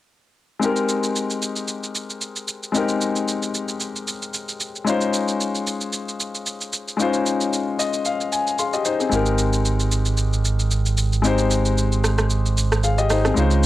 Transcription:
0.60 2.69 G#3 medium
0.60 2.70 C4 medium
0.60 2.71 D#4 medium
0.60 shaker medium
0.64 2.71 G4 medium
0.64 2.72 A#4 medium
0.76 shaker soft
0.89 shaker medium
1.03 shaker medium
1.16 shaker medium
1.30 shaker soft
1.42 shaker medium
1.56 shaker soft
1.68 shaker medium
1.83 shaker soft
1.95 shaker medium
2.10 shaker soft
2.21 shaker medium
2.36 shaker soft
2.48 shaker medium
2.63 shaker soft
2.72 4.82 G#3 medium
2.72 4.82 C4 medium
2.72 4.83 D#4 medium
2.72 4.84 G4 medium
2.72 shaker medium
2.77 4.84 A#4 medium
2.89 shaker soft
3.01 shaker medium
3.16 shaker medium
3.28 shaker medium
3.43 shaker soft
3.55 shaker medium
3.68 shaker medium
3.80 shaker medium
3.96 shaker soft
4.08 shaker medium
4.22 shaker soft
4.34 shaker medium
4.49 shaker medium
4.60 shaker medium
4.76 shaker soft
4.84 6.94 G#3 medium
4.84 6.95 C#4 medium
4.84 6.95 D#4 medium
4.84 shaker medium
4.88 6.96 F4 medium
4.88 6.97 C5 medium
5.01 shaker medium
5.13 shaker medium
5.28 shaker medium
5.40 shaker medium
5.55 shaker soft
5.67 shaker loud
5.81 shaker medium
5.93 shaker medium
6.08 shaker soft
6.20 shaker medium
6.35 shaker soft
6.46 shaker medium
6.61 shaker medium
6.73 shaker medium
6.88 shaker soft
6.97 9.07 G#3 medium
6.97 8.55 C#4 medium
6.97 8.56 D#4 medium
6.97 8.56 F4 medium
6.97 shaker medium
7.02 8.57 C5 medium
7.13 shaker soft
7.26 shaker medium
7.41 shaker medium
7.53 shaker medium
7.79 8.04 D#5 medium
7.79 shaker medium
7.93 shaker medium
8.05 8.30 F5 medium
8.05 shaker medium
8.21 shaker soft
8.32 8.57 G#5 medium
8.32 shaker medium
8.47 shaker soft
8.59 8.73 G#4 soft
8.59 8.73 F5 medium
8.59 9.08 C6 medium
8.59 shaker medium
8.73 8.85 G4 medium
8.73 8.85 D#5 medium
8.73 shaker medium
8.85 8.99 D#4 medium
8.85 8.99 C5 medium
8.85 shaker medium
9.00 9.09 C4 medium
9.00 9.25 G#4 medium
9.00 shaker soft
9.09 13.33 G#1 medium
9.09 11.19 G#3 medium
9.09 11.20 C4 medium
9.09 11.20 D#4 medium
9.09 11.21 G4 medium
9.09 shaker medium
9.15 11.22 A#4 medium
9.26 shaker soft
9.38 shaker medium
9.53 shaker medium
9.65 shaker medium
9.80 shaker soft
9.92 shaker medium
10.05 shaker medium
10.17 shaker medium
10.33 shaker soft
10.45 shaker medium
10.59 shaker soft
10.71 shaker medium
10.86 shaker medium
10.98 shaker medium
11.13 shaker soft
11.22 13.05 G#3 medium
11.22 12.80 C4 medium
11.22 12.81 D#4 medium
11.22 12.81 G4 medium
11.22 shaker medium
11.27 12.82 C5 medium
11.38 shaker medium
11.51 shaker medium
11.65 shaker medium
11.78 shaker medium
11.92 shaker soft
12.04 cross-stick medium
12.04 shaker medium
12.18 cross-stick medium
12.18 shaker medium
12.30 shaker medium
12.46 shaker soft
12.58 shaker loud
12.72 cross-stick medium
12.72 shaker soft
12.84 12.98 G#4 soft
12.84 12.97 F5 medium
12.84 shaker medium
12.98 13.10 G4 medium
12.98 13.10 D#5 medium
12.98 shaker medium
13.10 13.24 D#4 medium
13.10 13.24 C5 medium
13.10 cross-stick medium
13.10 shaker medium
13.25 13.50 C4 medium
13.25 13.50 G#4 medium
13.25 cross-stick medium
13.25 shaker soft
13.34 13.65 C#2 medium
13.34 13.65 G#3 medium
13.34 13.65 C#4 medium
13.34 13.65 D#4 medium
13.34 13.65 F4 medium
13.34 shaker medium
13.39 13.65 C5 medium
13.51 shaker soft

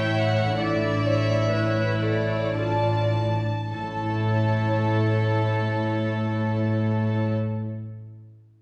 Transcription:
0.00 3.39 A1 soft
0.00 0.41 A2 soft
0.00 3.39 A2 soft
0.00 0.57 C#4 soft
0.00 0.58 E4 soft
0.00 0.59 E4 soft
0.00 0.55 A4 soft
0.00 0.56 C#5 soft
0.00 0.60 E5 soft
0.00 0.19 G5 medium
0.19 0.59 F#5 medium
0.43 3.69 A2 soft
0.47 3.71 D4 soft
0.52 3.73 F4 soft
0.56 2.53 E4 medium
0.56 4.00 A4 soft
0.56 1.02 D5 soft
0.60 1.48 D5 soft
0.60 2.02 E5 medium
1.05 1.51 C#5 soft
1.50 2.01 B4 soft
1.50 2.00 C#5 soft
2.01 2.57 A4 soft
2.01 2.56 C#5 soft
2.01 2.58 D5 medium
2.56 3.42 D4 soft
2.56 3.16 F4 soft
2.56 3.41 D5 soft
2.56 3.70 A5 soft
3.71 7.31 A1 soft
3.71 7.29 A2 soft
3.71 7.63 A2 soft
3.71 7.31 A3 soft
3.71 7.30 E4 soft
3.71 7.30 A4 soft
3.71 7.30 C#5 soft
3.71 7.28 A5 soft
3.80 7.37 A3 soft
3.87 7.44 C#4 soft
3.94 7.51 E4 soft
4.01 7.58 A4 soft
4.08 7.65 E5 soft

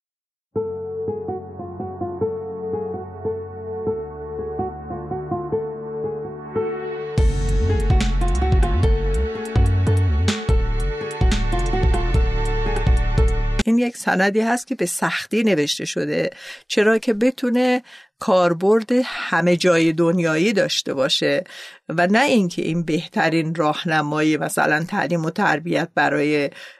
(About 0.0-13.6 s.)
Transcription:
0.56 3.83 F#2 medium
0.56 3.83 C#3 medium
0.56 7.14 A3 medium
0.56 7.14 F#4 medium
0.56 1.04 A4 medium
1.08 1.23 G#4 medium
1.28 1.36 F#4 medium
1.59 1.75 F4 medium
1.80 1.95 F#4 medium
2.01 2.16 F4 medium
2.21 2.70 A4 loud
2.73 2.89 G#4 medium
2.94 3.02 F#4 medium
3.25 3.83 A4 medium
3.87 7.14 D2 medium
3.87 7.14 D3 medium
3.87 4.35 A4 loud
4.39 4.54 G#4 medium
4.59 4.67 F#4 medium
4.90 5.06 F4 medium
5.11 5.27 F#4 medium
5.31 5.47 F4 medium
5.52 6.01 A4 loud
5.52 swell medium
6.04 6.20 G#4 medium
6.24 6.32 F#4 medium
6.56 7.14 A4 medium
7.18 7.61 F#1 loud
7.18 10.45 A3 medium
7.18 10.45 C#4 medium
7.18 13.62 F#4 medium
7.18 7.66 A4 loud
7.18 kick loud
7.18 closed hi-hat medium
7.18 crash loud
7.18 impact medium
7.49 closed hi-hat medium
7.59 7.76 F#2 loud
7.70 7.85 G#4 medium
7.75 7.89 F#1 loud
7.80 closed hi-hat medium
7.90 8.33 F1 loud
7.90 7.98 F#4 medium
7.90 kick medium
8.00 snare loud
8.00 closed hi-hat medium
8.21 8.37 F4 medium
8.21 closed hi-hat soft
8.28 8.51 C#2 loud
8.28 closed hi-hat medium
8.35 closed hi-hat medium
8.42 8.57 F#4 medium
8.52 8.74 F#1 loud
8.52 kick medium
8.63 8.78 F4 medium
8.63 cross-stick loud
8.63 closed hi-hat medium
8.73 8.83 F#2 loud
8.83 9.16 F#1 loud
8.83 9.32 A4 loud
8.83 kick loud
8.83 closed hi-hat medium
9.14 9.24 C#2 loud
9.14 closed hi-hat medium
9.35 9.51 G#4 medium
9.45 closed hi-hat medium
9.56 9.85 F#2 loud
9.56 9.64 F#4 medium
9.56 kick medium
9.66 closed hi-hat medium
9.87 10.09 F#2 loud
9.87 10.45 A4 medium
9.87 closed hi-hat medium
9.97 closed hi-hat medium
10.07 10.19 C#2 loud
10.18 10.28 F#2 loud
10.28 cross-stick loud
10.28 snare loud
10.28 closed hi-hat medium
10.49 10.81 D1 loud
10.49 13.62 D3 medium
10.49 13.62 D4 medium
10.49 13.62 A4 medium
10.49 10.97 A4 loud
10.49 kick loud
10.49 closed hi-hat medium
10.80 10.90 F#1 loud
10.80 closed hi-hat medium
11.01 11.16 G#4 medium
11.11 closed hi-hat medium
11.21 11.54 D1 loud
11.21 11.29 F#4 medium
11.21 kick loud
11.31 snare loud
11.31 closed hi-hat medium
11.52 11.69 F1 loud
11.52 11.68 F4 medium
11.52 closed hi-hat soft
11.59 closed hi-hat medium
11.66 11.82 D1 loud
11.66 closed hi-hat medium
11.73 11.89 F#4 medium
11.83 12.05 D1 loud
11.83 kick medium
11.93 12.09 F4 medium
11.93 cross-stick loud
11.93 closed hi-hat medium
12.04 12.14 F1 loud
12.14 12.84 D1 loud
12.14 12.63 A4 loud
12.14 kick loud
12.14 closed hi-hat medium
12.45 closed hi-hat medium
12.66 12.82 G#4 medium
12.76 cross-stick medium
12.76 closed hi-hat medium
12.87 13.16 D1 loud
12.87 12.95 F#4 medium
12.87 kick loud
12.97 closed hi-hat medium
13.18 13.62 D1 loud
13.18 13.62 A4 medium
13.18 kick loud
13.18 closed hi-hat soft
13.28 closed hi-hat medium

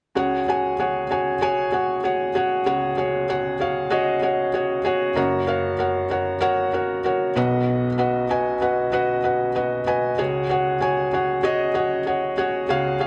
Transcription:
0.15 2.62 C#2 soft
0.15 2.63 C#3 soft
0.15 0.40 F#4 medium
0.15 0.40 G#4 medium
0.15 0.41 C#5 medium
0.15 0.41 F#5 medium
0.48 0.72 F#4 medium
0.48 0.73 G#4 medium
0.48 0.72 C#5 medium
0.48 0.73 G#5 medium
0.79 1.04 F#4 medium
0.79 1.04 G#4 medium
0.79 1.04 C#5 medium
0.79 1.04 F#5 medium
1.10 1.35 F#4 medium
1.10 1.35 G#4 medium
1.10 1.35 C#5 medium
1.10 1.35 G#5 medium
1.41 1.66 F#4 medium
1.41 1.66 G#4 medium
1.41 1.66 C#5 medium
1.41 1.66 G#5 medium
1.72 1.97 F#4 medium
1.72 1.97 G#4 medium
1.72 1.97 C#5 medium
1.72 1.98 F#5 medium
2.04 2.28 F#4 medium
2.04 2.28 G#4 medium
2.04 2.29 C#5 medium
2.04 2.29 F#5 medium
2.35 2.60 F#4 medium
2.35 2.60 G#4 medium
2.35 2.60 C#5 medium
2.35 2.60 F#5 medium
2.66 5.13 C#2 medium
2.66 5.13 C#3 medium
2.66 2.91 F#4 medium
2.66 2.91 G#4 medium
2.66 2.91 C#5 medium
2.66 2.91 F#5 medium
2.97 3.22 F#4 medium
2.97 3.22 G#4 medium
2.97 3.22 C#5 medium
2.97 3.23 F#5 medium
3.29 3.54 F#4 medium
3.29 3.54 G#4 medium
3.29 3.54 C#5 medium
3.29 3.54 F#5 medium
3.60 3.85 F#4 medium
3.60 3.85 G#4 medium
3.60 3.85 C#5 medium
3.60 3.86 F5 medium
3.90 4.16 F#4 medium
3.90 4.16 G#4 medium
3.90 4.16 C#5 medium
3.90 4.16 D#5 medium
4.22 4.47 F#4 medium
4.22 4.47 G#4 medium
4.22 4.48 C#5 medium
4.22 4.48 F#5 medium
4.54 4.79 F#4 medium
4.54 4.79 G#4 medium
4.54 4.79 C#5 medium
4.54 4.79 F#5 medium
4.85 5.10 F#4 medium
4.85 5.10 G#4 medium
4.85 5.10 C#5 medium
4.85 5.10 F#5 medium
5.15 7.32 F#1 medium
5.15 7.32 F#2 medium
5.15 5.41 F#4 medium
5.15 5.41 A#4 medium
5.15 5.41 C#5 medium
5.15 5.42 F#5 medium
5.47 5.72 F#4 medium
5.47 5.72 A#4 medium
5.47 5.73 C#5 medium
5.47 5.73 F5 medium
5.79 6.04 F#4 medium
5.79 6.04 A#4 medium
5.79 6.04 C#5 medium
5.79 6.05 F#5 medium
6.10 6.35 F#4 medium
6.10 6.35 A#4 medium
6.10 6.36 C#5 medium
6.10 6.36 F#5 medium
6.41 6.66 F#4 medium
6.41 6.66 A#4 medium
6.41 6.67 C#5 medium
6.41 6.67 F#5 loud
6.73 6.98 F#4 medium
6.73 6.98 A#4 medium
6.73 6.99 C#5 medium
6.73 6.99 F#5 medium
7.04 7.29 F#4 medium
7.04 7.30 A#4 medium
7.04 7.30 C#5 medium
7.04 7.30 F#5 medium
7.35 9.83 B1 medium
7.35 9.83 B2 medium
7.35 7.86 F#4 medium
7.35 7.86 B4 medium
7.35 7.87 D#5 medium
7.35 7.87 F#5 medium
7.98 8.23 F#4 medium
7.98 8.23 B4 medium
7.98 8.24 D#5 medium
7.98 8.24 F#5 medium
8.29 8.55 F#4 medium
8.29 8.55 B4 medium
8.29 8.55 D#5 medium
8.29 8.55 G#5 medium
8.61 8.86 F#4 medium
8.61 8.86 B4 medium
8.61 8.87 D#5 medium
8.61 8.87 F#5 medium
8.92 9.17 F#4 medium
8.92 9.18 B4 medium
8.92 9.18 D#5 medium
8.92 9.18 F#5 medium
9.24 9.49 F#4 medium
9.24 9.49 B4 medium
9.24 9.49 D#5 medium
9.24 9.49 F#5 medium
9.55 9.80 F#4 medium
9.55 9.80 B4 medium
9.55 9.81 D#5 medium
9.55 9.81 F#5 medium
9.86 10.12 F#4 medium
9.86 10.12 B4 medium
9.86 10.12 D#5 medium
9.86 10.12 G#5 medium
10.18 12.66 C#2 soft
10.18 12.66 C#3 medium
10.18 10.43 F#4 medium
10.18 10.43 G#4 medium
10.18 10.43 C#5 medium
10.18 10.44 F#5 medium
10.49 10.75 F#4 medium
10.49 10.75 G#4 medium
10.49 10.75 C#5 medium
10.49 10.75 F#5 medium
10.80 11.06 F#4 medium
10.80 11.06 G#4 medium
10.80 11.06 C#5 medium
10.80 11.07 G#5 medium
11.13 11.38 F#4 medium
11.13 11.38 G#4 medium
11.13 11.38 C#5 medium
11.13 11.38 F#5 medium
11.43 11.68 F#4 medium
11.43 11.69 G#4 medium
11.43 11.69 C#5 medium
11.43 11.69 D#5 loud
11.74 11.99 F#4 medium
11.74 12.00 G#4 medium
11.74 12.00 C#5 medium
11.74 12.00 F#5 medium
12.06 12.31 F#4 medium
12.06 12.31 G#4 medium
12.06 12.32 C#5 medium
12.06 12.32 F#5 medium
12.37 12.63 F#4 medium
12.37 12.63 G#4 medium
12.37 12.63 C#5 medium
12.37 12.63 F#5 medium
12.69 13.07 C#2 medium
12.69 13.07 C#3 medium
12.69 12.94 F#4 medium
12.69 12.94 G#4 medium
12.69 12.95 C#5 medium
12.69 12.95 F5 medium
13.00 13.07 F#4 medium
13.00 13.07 G#4 medium
13.00 13.07 C#5 medium
13.00 13.07 F5 medium

